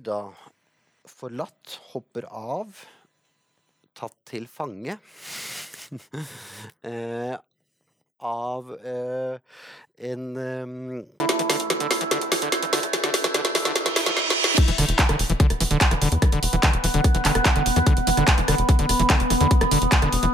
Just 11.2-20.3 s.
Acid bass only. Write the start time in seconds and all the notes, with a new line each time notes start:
11.39 E3
11.50 D3
11.70 E3
11.80 D3
12.01 E3
12.11 D3
12.32 E3
12.42 D3
12.63 E3
12.73 D3
12.93 E3
13.04 D3
13.24 E3
13.34 D3
13.55 E3
13.65 D3
13.86 E3
13.96 E4
14.06 F3
14.68 E3
14.78 D3
14.99 E3
15.09 D3
15.30 E3
15.40 D3
15.60 E3
15.71 D3
15.91 E3
16.02 D3
16.22 E3
16.32 D3
16.53 E3
16.63 D3
16.84 E3
16.94 D3
17.15 E3
17.25 D3
17.45 E3
17.56 D3
17.76 E3
17.87 D3
18.07 E3
18.17 D3
18.38 E3
18.48 D3
18.69 E3
18.79 D3
19.00 E3
19.10 D3
19.30 E3
19.41 D3
19.61 E3
19.71 D3
19.92 E3
20.02 D3
20.23 E3